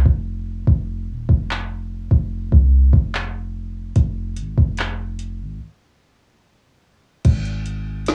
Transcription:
0.06 808-style bass F1, kick
0.67 808-style bass F1, kick
1.09 808-style bass D#1
1.29 808-style bass F1, kick
1.51 clap
2.11 808-style bass F1, kick
2.52 808-style bass C2, kick
2.93 808-style bass F1, kick
3.15 clap
3.96 808-style bass F1, kick, closed hi-hat
4.37 808-style bass G#1, closed hi-hat
4.58 808-style bass F1, kick
4.77 clap, closed hi-hat
5.19 closed hi-hat
5.40 808-style bass G#1
7.25 808-style bass G#1, kick, closed hi-hat, crash
7.45 closed hi-hat
7.66 closed hi-hat
8.06 snare, closed hi-hat

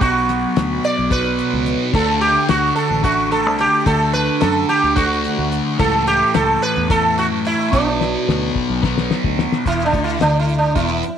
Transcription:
0.00 fingered electric bass B1, distorted electric guitar B2 F#3 B3, sitar F#4, kick, closed hi-hat
0.29 snare, closed hi-hat
0.56 fingered electric bass D2, snare, closed hi-hat
0.84 sitar D5, closed hi-hat
0.99 fingered electric bass B1
1.10 distorted electric guitar B2 F#3 B3, sitar B4, kick, closed hi-hat
1.39 closed hi-hat
1.53 fingered electric bass C#2
1.66 snare, closed hi-hat
1.93 fingered electric bass D2, distorted electric guitar D3 A3 D4, sitar A4, kick, crash
2.21 sitar G4, closed hi-hat
2.49 fingered electric bass D2, sitar F#4, snare, closed hi-hat
2.76 sitar A4, closed hi-hat
2.90 fingered electric bass A1
3.03 distorted electric guitar D3 A3 D4, sitar F#4, kick, closed hi-hat
3.32 sitar A4, snare, closed hi-hat
3.46 fingered electric bass C2
3.59 sitar G4, closed hi-hat
3.85 fingered electric bass D2, distorted electric guitar D3 A3 D4, sitar A4, kick, closed hi-hat
4.13 sitar B4, snare, closed hi-hat
4.41 fingered electric bass F#2, sitar A4, snare, closed hi-hat
4.69 sitar G4, snare, closed hi-hat
4.84 fingered electric bass D2
4.96 distorted electric guitar D3 A3 D4, sitar F#4, kick, closed hi-hat
5.24 closed hi-hat
5.38 fingered electric bass D2
5.52 closed hi-hat
5.79 fingered electric bass C#2, distorted electric guitar A2 E3 A3, sitar A4, kick, crash
6.07 sitar G4, closed hi-hat
6.34 fingered electric bass C#2, sitar A4, snare, closed hi-hat
6.62 sitar B4, closed hi-hat
6.77 fingered electric bass E2
6.89 distorted electric guitar A2 E3 A3, sitar A4, kick, closed hi-hat
7.18 sitar F#4, closed hi-hat
7.33 fingered electric bass F#2
7.45 sitar E4, closed hi-hat
7.72 fingered electric bass B1, distorted electric guitar B2 F#3 B3, sitar D4, kick, closed hi-hat
8.01 snare
8.28 fingered electric bass D2, snare
8.56 kick
8.70 fingered electric bass B1
8.82 distorted electric guitar B2 F#3 B3, kick, snare
8.98 snare
9.11 snare
9.24 fingered electric bass D2, kick
9.39 snare
9.52 snare
9.65 fingered electric bass E1, distorted electric guitar E2, sitar E4, kick, closed hi-hat
9.86 sitar D4
9.93 fingered electric bass D2, distorted electric guitar D3, kick, closed hi-hat
10.04 sitar E4
10.20 fingered electric bass D2, distorted electric guitar D3, sitar D4, snare, closed hi-hat
10.40 sitar E4
10.49 closed hi-hat
10.58 sitar D4
10.75 fingered electric bass E1, distorted electric guitar E2, sitar E4, kick, closed hi-hat
11.03 closed hi-hat

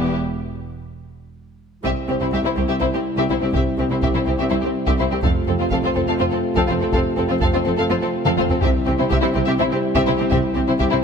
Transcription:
Already playing: double bass section E1, cello section E2, french horn section G3 B3, viola section B3, violin section G4 E5
1.83 double bass section C2, cello section C2, trombone section C3 G3, viola section C4, french horn section C4 E4, violin section G4 E5, taiko
2.07 double bass section C2, cello section C2, viola section C4, violin section C4 G4
2.20 cello section C2, viola section C4, violin section E4 C5
2.32 cello section C2, double bass section C2, viola section C4, violin section G4 E5
2.44 cello section C2, viola section C4, violin section E4 C5
2.56 double bass section C2, cello section C2, viola section C4, violin section C4 G4, taiko
2.68 cello section C2, viola section C4, violin section G4 E5
2.80 double bass section C2, cello section C2, viola section C4, violin section E4 C5
2.93 cello section C2, viola section C4, violin section C4 G4
3.17 cello section C2, viola section C4, violin section G4 E5
3.29 double bass section C2, cello section C2, viola section C4, violin section E4 C5
3.41 cello section C2, violin section C4 G4, viola section C4
3.54 cello section C2, double bass section C2, viola section C4, violin section G4 E5, taiko
3.78 double bass section C2, cello section C2, violin section C4 G4, viola section C4
3.90 cello section C2, viola section C4, violin section E4 C5
4.02 cello section C2, double bass section C2, viola section C4, violin section G4 E5, taiko
4.14 cello section C2, viola section C4, violin section E4 C5
4.26 double bass section C2, cello section C2, violin section C4 G4, viola section C4
4.38 cello section C2, viola section C4, violin section G4 E5
4.50 cello section C2, double bass section C2, viola section C4, violin section E4 C5
4.61 cello section C2, violin section C4 G4, viola section C4
4.86 cello section C2, viola section C4, violin section G4 E5, taiko
4.98 double bass section C2, cello section C2, viola section C4, violin section E4 C5
5.11 cello section C2, violin section C4 G4, viola section C4
5.22 double bass section F1, cello section F2, trombone section C3 A3, viola section C4, french horn section C4 F4, violin section A4 F5, taiko
5.48 double bass section F1, cello section F2, violin section C4 A4, viola section C4
5.60 cello section F2, viola section C4, violin section F4 C5
5.71 double bass section F1, cello section F2, viola section C4, violin section A4 F5, taiko
5.83 cello section F2, viola section C4, violin section F4 C5
5.95 double bass section F1, cello section F2, viola section C4, violin section C4 A4
6.07 cello section F2, viola section C4, violin section A4 F5
6.20 double bass section F1, cello section F2, viola section C4, violin section F4 C5
6.31 cello section F2, viola section C4, violin section C4 A4
6.55 cello section F2, viola section C4, violin section A4 F5, taiko
6.68 double bass section F1, cello section F2, viola section C4, violin section F4 C5
6.80 cello section F2, violin section C4 A4, viola section C4
6.92 double bass section F1, cello section F2, viola section C4, violin section A4 F5, taiko
7.17 double bass section F1, cello section F2, violin section C4 A4, viola section C4
7.28 cello section F2, viola section C4, violin section F4 C5
7.40 double bass section F1, cello section F2, viola section C4, violin section A4 F5, taiko
7.53 cello section F2, viola section C4, violin section F4 C5
7.65 double bass section F1, cello section F2, violin section C4 A4, viola section C4
7.76 cello section F2, viola section C4, violin section A4 F5
7.90 double bass section F1, cello section F2, viola section C4, violin section F4 C5
8.01 cello section F2, viola section C4, violin section C4 A4
8.25 cello section F2, viola section C4, violin section A4 F5, taiko mid
8.37 double bass section F1, cello section F2, viola section C4, violin section F4 C5, taiko mid
8.49 cello section F2, violin section C4 A4, viola section C4, taiko low
8.62 double bass section C2, trombone section C3 G3, cello section C3, french horn section C4 E4, viola section C4, violin section G4 E5, taiko
8.86 double bass section C2, cello section C3, violin section C4 G4, viola section C4
8.99 cello section C3, viola section C4, violin section E4 C5
9.09 double bass section C2, cello section C3, viola section C4, violin section G4 E5, taiko
9.22 cello section C3, viola section C4, violin section E4 C5
9.33 double bass section C2, cello section C3, violin section C4 G4, viola section C4
9.46 cello section C3, viola section C4, violin section G4 E5
9.59 double bass section C2, cello section C3, viola section C4, violin section E4 C5
9.70 cello section C3, viola section C4, violin section C4 G4
9.95 cello section C3, viola section C4, violin section G4 E5, taiko
10.06 double bass section C2, cello section C3, viola section C4, violin section E4 C5
10.18 cello section C3, violin section C4 G4, viola section C4
10.30 double bass section C2, cello section C3, viola section C4, violin section G4 E5, taiko
10.55 double bass section C2, cello section C3, violin section C4 G4, viola section C4
10.68 cello section C3, viola section C4, violin section E4 C5
10.79 double bass section C2, cello section C3, viola section C4, violin section G4 E5, taiko
10.91 cello section C3, viola section C4, violin section E4 C5

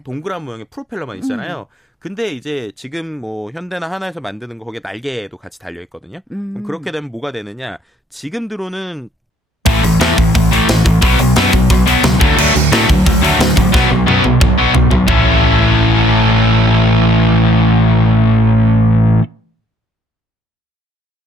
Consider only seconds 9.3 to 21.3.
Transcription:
9.66 picked electric bass A1, distorted electric guitar A2 E3 A3, kick, open hi-hat
9.83 picked electric bass A1, distorted electric guitar A2 E3, open hi-hat
10.00 picked electric bass E2, distorted electric guitar A2 E3 A3, snare, open hi-hat
10.17 picked electric bass A1, distorted electric guitar A2 E3, kick, open hi-hat
10.35 picked electric bass A1, distorted electric guitar A2 E3, kick, open hi-hat
10.51 distorted electric guitar A2 E3 A3, open hi-hat
10.68 picked electric bass A1, distorted electric guitar A2 E3, snare, open hi-hat
10.85 picked electric bass A1, distorted electric guitar A2 E3, kick, open hi-hat
11.01 picked electric bass B1, distorted electric guitar B2 F#3 B3, kick, open hi-hat
11.19 picked electric bass B1, distorted electric guitar B2 F#3, open hi-hat
11.36 picked electric bass F#2, distorted electric guitar B2 F#3 B3, snare, open hi-hat
11.53 picked electric bass B1, distorted electric guitar B2 F#3, kick, open hi-hat
11.70 picked electric bass B1, distorted electric guitar B2 F#3, kick, open hi-hat
11.86 distorted electric guitar B2 F#3 B3, open hi-hat
12.03 picked electric bass C#2, distorted electric guitar B2 F#3, snare, open hi-hat
12.20 picked electric bass D2, distorted electric guitar D3 F#3 A3, kick, open hi-hat
12.37 picked electric bass D2, distorted electric guitar D3 F#3 A3, crash
12.54 picked electric bass D2, distorted electric guitar D3 F#3, open hi-hat
12.72 picked electric bass A2, distorted electric guitar D3 F#3 A3, snare, open hi-hat
12.89 picked electric bass D2, distorted electric guitar D3 F#3, kick, open hi-hat
13.06 picked electric bass D2, distorted electric guitar D3 F#3, kick, open hi-hat
13.22 distorted electric guitar D3 F#3 A3, open hi-hat
13.39 picked electric bass D2, distorted electric guitar D3 F#3, snare, open hi-hat
13.56 picked electric bass A1, distorted electric guitar D3 F#3, kick, open hi-hat
13.72 picked electric bass B1, distorted electric guitar B2 F#3 B3, kick, snare
13.90 picked electric bass B1, distorted electric guitar B2 F#3
14.06 picked electric bass F#2, distorted electric guitar B2 F#3 B3, high tom
14.24 picked electric bass B1, distorted electric guitar B2 F#3, high tom
14.40 picked electric bass B1, distorted electric guitar B2 F#3, kick, mid tom
14.58 distorted electric guitar B2 F#3 B3
14.75 picked electric bass B1, distorted electric guitar B2 F#3, floor tom
14.90 picked electric bass B1, distorted electric guitar B2 F#3, floor tom
15.07 picked electric bass A1, distorted electric guitar A2 E3 A3 C#4 E4 A4, kick, floor tom

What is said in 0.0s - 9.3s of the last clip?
동그란 모양의 프로펠러만 있잖아요. 음. 근데 이제 지금 뭐 현대나 하나에서 만드는 거 거기에 날개도 같이 달려 있거든요. 음. 그렇게 되면 뭐가 되느냐? 지금 드론은